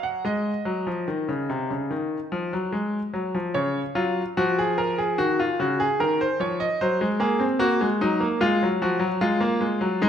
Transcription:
0.00 0.22 F#3 medium
0.00 0.24 F#5 medium
0.25 0.51 G#3 medium
0.25 3.11 D#5 medium
0.65 0.86 F#3 medium
0.87 1.07 F3 soft
1.08 1.28 D#3 medium
1.28 1.49 C#3 soft
1.50 1.70 C3 medium
1.70 1.90 C#3 soft
1.91 2.16 D#3 medium
2.32 2.52 F3 medium
2.53 2.73 F#3 medium
2.72 2.98 G#3 medium
3.14 3.34 F#3 soft
3.34 3.55 F3 soft
3.54 3.80 C#3 medium
3.54 3.80 C#5 medium
3.95 4.21 F#3 medium
3.95 4.21 F4 medium
4.37 5.16 F3 medium
4.37 4.57 F#4 medium
4.59 4.78 G#4 medium
4.78 4.98 A#4 medium
4.98 5.18 G#4 medium
5.18 5.44 D#3 medium
5.18 5.38 F#4 medium
5.40 5.59 F4 medium
5.59 5.84 C#3 medium
5.59 5.79 F#4 medium
5.80 5.99 G#4 medium
6.00 6.25 D#3 medium
6.00 6.20 A#4 medium
6.21 6.40 C5 medium
6.40 6.65 F3 medium
6.40 6.60 C#5 medium
6.60 6.80 D#5 medium
6.81 7.00 F#3 medium
6.81 7.06 C5 medium
7.01 7.20 G#3 medium
7.20 7.40 A#3 medium
7.20 7.45 G#4 medium
7.40 7.60 C4 medium
7.59 7.80 A#3 medium
7.59 7.85 F#4 medium
7.81 8.00 G#3 medium
8.01 8.21 F#3 medium
8.01 8.26 D#4 medium
8.20 8.40 A#3 medium
8.41 8.60 G#3 medium
8.41 8.66 F4 medium
8.63 8.81 F#3 medium
8.82 9.01 F3 medium
8.82 9.07 F#4 medium
9.00 9.20 F#3 medium
9.21 9.41 G#3 medium
9.21 9.99 F4 medium
9.41 9.61 A#3 medium
9.61 9.81 G#3 medium
9.81 10.01 F#3 medium
10.02 10.09 G#3 medium
10.02 10.09 D#4 medium

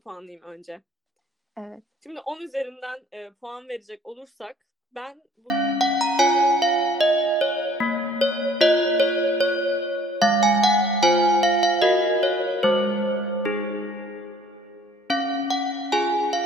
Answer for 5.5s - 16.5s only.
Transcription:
5.50 6.19 C#4 medium
5.50 5.80 F5 medium
5.81 6.02 F#5 loud
6.01 6.22 A#5 medium
6.19 7.78 F4 medium
6.19 7.40 C#5 medium
6.19 6.60 G#5 loud
6.62 7.01 F5 medium
7.01 7.41 D#5 loud
7.41 8.19 C#5 medium
7.80 8.60 A#3 medium
8.21 8.60 C#5 medium
8.61 10.18 F4 medium
8.61 8.98 C#5 medium
8.61 9.01 D#5 loud
9.00 9.39 C#5 loud
9.41 10.19 C#5 loud
10.22 11.00 G#3 medium
10.22 10.43 F5 loud
10.43 10.63 G#5 loud
10.64 11.02 F#5 loud
11.03 11.79 F4 medium
11.03 11.79 C5 medium
11.03 11.41 G#5 loud
11.43 11.62 F5 loud
11.63 11.83 F5 medium
11.82 12.61 F#4 medium
11.82 12.60 A#4 soft
11.82 12.21 D#5 medium
12.23 12.62 C#5 medium
12.63 13.43 G#3 medium
12.63 14.23 C5 medium
13.45 15.06 D#4 soft
13.45 15.06 G#4 medium
15.10 15.88 C#4 medium
15.10 15.49 F5 medium
15.51 15.89 F#5 medium
15.92 16.45 F4 soft
15.92 16.45 G#4 soft
15.92 16.30 G#5 medium
16.33 16.45 F5 medium

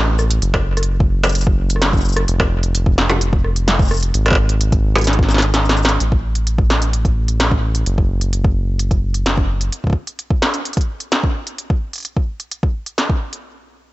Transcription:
0.00 0.40 A1 medium
0.19 cross-stick medium
0.19 shaker medium
0.30 closed hi-hat medium
0.42 2.26 F#1 medium
0.42 closed hi-hat medium
0.54 kick loud
0.54 cross-stick medium
0.54 struck metal loud
0.77 cross-stick medium
0.77 closed hi-hat medium
0.83 closed hi-hat medium
1.00 kick loud
1.24 closed hi-hat soft
1.24 struck metal loud
1.24 shaker soft
1.26 closed hi-hat soft
1.26 shaker soft
1.29 shaker soft
1.32 closed hi-hat medium
1.32 shaker soft
1.35 shaker soft
1.38 closed hi-hat soft
1.38 shaker medium
1.41 shaker medium
1.44 kick loud
1.44 shaker medium
1.70 closed hi-hat soft
1.70 shaker medium
1.76 cross-stick soft
1.82 snare loud
1.82 closed hi-hat medium
1.93 kick loud
1.93 shaker soft
1.97 shaker soft
2.01 shaker medium
2.05 shaker medium
2.09 shaker medium
2.13 cross-stick medium
2.13 closed hi-hat medium
2.13 shaker medium
2.28 4.12 F1 medium
2.28 closed hi-hat medium
2.40 kick loud
2.40 cross-stick medium
2.40 struck metal loud
2.63 closed hi-hat medium
2.75 closed hi-hat medium
2.86 kick loud
2.98 cross-stick medium
2.98 snare loud
3.10 struck metal loud
3.10 shaker medium
3.21 closed hi-hat medium
3.33 kick loud
3.44 cross-stick soft
3.56 closed hi-hat medium
3.68 snare loud
3.68 closed hi-hat medium
3.79 kick loud
3.79 shaker soft
3.82 shaker soft
3.85 shaker soft
3.88 cross-stick medium
3.88 shaker medium
3.91 shaker medium
3.94 shaker medium
3.97 shaker medium
4.00 closed hi-hat medium
4.00 shaker medium
4.14 5.98 G#1 medium
4.14 closed hi-hat medium
4.26 cross-stick medium
4.26 closed hi-hat soft
4.26 struck metal soft
4.28 struck metal medium
4.30 kick loud
4.30 struck metal medium
4.33 struck metal medium
4.35 struck metal medium
4.49 closed hi-hat medium
4.61 closed hi-hat medium
4.72 kick loud
4.72 closed hi-hat soft
4.96 closed hi-hat soft
4.96 struck metal loud
4.98 closed hi-hat soft
5.01 closed hi-hat soft
5.04 snare medium
5.04 closed hi-hat soft
5.07 closed hi-hat medium
5.13 closed hi-hat soft
5.19 kick loud
5.19 snare soft
5.28 snare soft
5.28 shaker medium
5.34 snare medium
5.38 snare medium
5.40 snare medium
5.40 closed hi-hat medium
5.54 snare medium
5.54 closed hi-hat medium
5.65 snare loud
5.65 shaker soft
5.71 shaker soft
5.77 shaker medium
5.85 snare loud
5.85 closed hi-hat medium
6.00 7.84 A1 medium
6.00 closed hi-hat medium
6.12 kick loud
6.35 closed hi-hat medium
6.47 closed hi-hat medium
6.58 kick loud
6.70 snare loud
6.82 closed hi-hat medium
6.93 closed hi-hat medium
7.05 kick loud
7.05 closed hi-hat soft
7.28 closed hi-hat soft
7.40 snare loud
7.40 closed hi-hat medium
7.51 kick loud
7.75 closed hi-hat medium
7.86 9.70 F#1 medium
7.86 closed hi-hat medium
7.98 kick loud
8.21 closed hi-hat medium
8.33 closed hi-hat medium
8.44 kick loud
8.79 closed hi-hat medium
8.91 kick loud
8.91 closed hi-hat soft
9.14 closed hi-hat soft
9.26 snare loud
9.26 closed hi-hat medium
9.37 kick loud
9.61 closed hi-hat medium
9.72 closed hi-hat medium
9.84 kick medium
9.87 kick medium
9.90 kick medium
9.93 kick loud
10.07 closed hi-hat soft
10.19 closed hi-hat medium
10.30 kick loud
10.42 snare loud
10.54 closed hi-hat medium
10.65 closed hi-hat medium
10.73 kick loud
10.73 closed hi-hat soft
10.77 closed hi-hat soft
10.81 closed hi-hat soft
11.00 closed hi-hat soft
11.12 snare loud
11.12 closed hi-hat medium
11.23 kick loud
11.47 closed hi-hat soft
11.58 closed hi-hat medium
11.70 kick loud
11.93 closed hi-hat soft
11.96 closed hi-hat soft
11.98 closed hi-hat soft
12.00 closed hi-hat soft
12.03 closed hi-hat soft
12.05 closed hi-hat medium
12.17 kick loud
12.40 closed hi-hat soft
12.51 closed hi-hat medium
12.63 kick loud
12.86 closed hi-hat soft
12.98 snare loud
12.98 closed hi-hat medium
13.10 kick loud
13.33 closed hi-hat soft

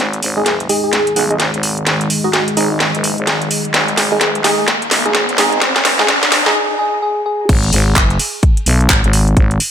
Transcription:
0.00 0.21 G#1 loud
0.00 6.51 D#3 medium
0.00 6.51 G#3 medium
0.00 6.51 G#4 medium
0.00 6.51 D#5 medium
0.00 riser medium
0.13 closed hi-hat medium
0.22 0.44 G#1 loud
0.22 open hi-hat loud
0.37 0.42 G#3 medium
0.37 0.42 D#4 medium
0.37 0.42 G#4 medium
0.37 0.53 G#4 medium
0.37 0.42 D#5 medium
0.46 0.68 F#1 medium
0.46 snare soft
0.46 closed hi-hat medium
0.60 closed hi-hat medium
0.69 1.14 G#3 medium
0.69 1.14 D#4 medium
0.69 1.14 G#4 medium
0.69 0.81 G#4 medium
0.69 1.14 D#5 medium
0.69 open hi-hat loud
0.84 1.31 G#4 medium
0.93 snare soft
0.93 closed hi-hat medium
1.07 closed hi-hat medium
1.16 1.38 B1 medium
1.16 1.24 G#3 medium
1.16 1.24 D#4 medium
1.16 1.24 G#4 medium
1.16 1.24 F#5 loud
1.16 open hi-hat loud
1.31 1.35 G#3 medium
1.31 1.35 D#4 medium
1.31 1.35 G#4 medium
1.31 1.35 D#5 loud
1.31 closed hi-hat soft
1.40 1.52 G#1 medium
1.40 snare medium
1.40 closed hi-hat medium
1.54 1.85 G#1 medium
1.54 closed hi-hat soft
1.63 open hi-hat loud
1.77 closed hi-hat soft
1.87 2.09 G#1 loud
1.87 snare medium
1.87 closed hi-hat medium
2.01 closed hi-hat soft
2.10 open hi-hat loud
2.24 2.29 G#3 medium
2.24 2.29 D#4 medium
2.24 2.30 F#4 medium
2.24 2.29 G#4 medium
2.24 2.29 D#5 medium
2.33 2.43 F#4 medium
2.33 snare medium
2.33 closed hi-hat medium
2.48 closed hi-hat medium
2.57 2.92 G#1 loud
2.57 2.69 G#3 medium
2.57 2.66 D#4 medium
2.57 2.69 D#4 medium
2.57 2.69 G#4 medium
2.57 2.69 D#5 loud
2.57 open hi-hat loud
2.71 2.77 D#4 medium
2.80 snare medium
2.80 closed hi-hat medium
2.95 3.16 F#1 loud
2.95 closed hi-hat medium
3.04 open hi-hat loud
3.18 3.49 G#1 loud
3.18 closed hi-hat soft
3.27 snare medium
3.27 closed hi-hat medium
3.42 closed hi-hat medium
3.51 open hi-hat loud
3.65 closed hi-hat soft
3.74 3.96 G#1 loud
3.74 snare medium
3.74 closed hi-hat medium
3.88 closed hi-hat medium
3.97 4.19 G#1 loud
3.97 snare medium
3.97 open hi-hat loud
4.12 4.17 G#3 medium
4.12 4.17 D#4 medium
4.12 4.28 G#4 medium
4.12 4.17 G#4 medium
4.12 4.17 D#5 medium
4.21 snare medium
4.21 closed hi-hat medium
4.35 closed hi-hat medium
4.44 4.66 G#3 medium
4.44 4.66 D#4 medium
4.44 4.56 G#4 medium
4.44 4.66 G#4 medium
4.44 4.66 D#5 medium
4.44 snare medium
4.44 open hi-hat loud
4.68 snare medium
4.68 closed hi-hat medium
4.82 closed hi-hat medium
4.91 5.13 B1 medium
4.91 snare medium
4.91 open hi-hat loud
5.06 5.10 G#3 medium
5.06 5.10 D#4 medium
5.06 5.22 G#4 medium
5.06 5.10 G#4 medium
5.06 5.10 D#5 medium
5.06 closed hi-hat soft
5.15 5.27 G#1 medium
5.15 snare medium
5.15 closed hi-hat medium
5.29 5.60 G#1 loud
5.29 closed hi-hat medium
5.38 5.60 G#3 medium
5.38 5.60 D#4 medium
5.38 5.50 G#4 medium
5.38 5.60 G#4 medium
5.38 5.60 D#5 medium
5.38 snare loud
5.38 open hi-hat loud
5.52 closed hi-hat soft
5.62 5.84 G#1 loud
5.62 snare medium
5.62 closed hi-hat medium
5.76 snare medium
5.76 closed hi-hat medium
5.85 6.07 F#1 loud
5.85 snare medium
5.85 open hi-hat loud
5.99 6.04 G#3 medium
5.99 6.04 D#4 medium
5.99 6.04 G#4 medium
5.99 6.07 G#4 medium
5.99 6.04 D#5 medium
5.99 snare medium
6.08 6.30 G#1 medium
6.08 snare medium
6.08 closed hi-hat medium
6.23 snare medium
6.23 closed hi-hat medium
6.32 6.54 G#1 loud
6.32 snare loud
6.32 open hi-hat loud
6.46 6.51 G#3 medium
6.46 6.51 D#4 medium
6.46 6.51 G#4 medium
6.46 6.54 G#4 medium
6.46 6.51 D#5 medium
6.46 snare medium
6.55 6.74 G#4 medium
6.79 6.98 G#4 loud
7.02 7.21 G#4 medium
7.26 7.45 G#4 medium
7.49 7.71 G#1 loud
7.49 kick loud
7.49 closed hi-hat medium
7.49 crash loud
7.63 closed hi-hat medium
7.73 7.95 G#1 loud
7.73 open hi-hat loud
7.96 kick loud
7.96 clap loud
7.96 closed hi-hat medium
8.10 closed hi-hat medium
8.19 open hi-hat loud
8.43 kick loud
8.43 closed hi-hat medium
8.57 closed hi-hat medium
8.66 8.88 B1 medium
8.66 open hi-hat loud
8.81 closed hi-hat soft
8.90 kick loud
8.90 clap loud
8.90 closed hi-hat medium
9.04 9.35 G#1 loud
9.04 closed hi-hat medium
9.13 open hi-hat loud
9.28 closed hi-hat soft
9.37 kick loud
9.37 closed hi-hat medium
9.51 closed hi-hat medium
9.60 open hi-hat loud

